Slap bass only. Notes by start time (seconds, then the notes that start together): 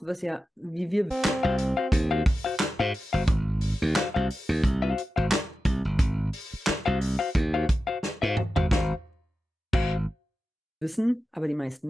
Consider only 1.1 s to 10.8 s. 1.10 muted slap bass stroke
1.25 muted slap bass stroke
1.44 C2
1.92 D#2
2.80 G#2
3.14 G1
3.28 G#1
3.82 D#2
4.16 C2
4.49 D#2
4.63 C2
5.17 G#1
5.65 C2
5.85 G1
6.00 G#1
6.53 muted slap bass stroke
6.69 muted slap bass stroke
6.87 C2
7.35 D#2
8.23 G#2
8.57 G1
8.72 G#1
9.74 G#1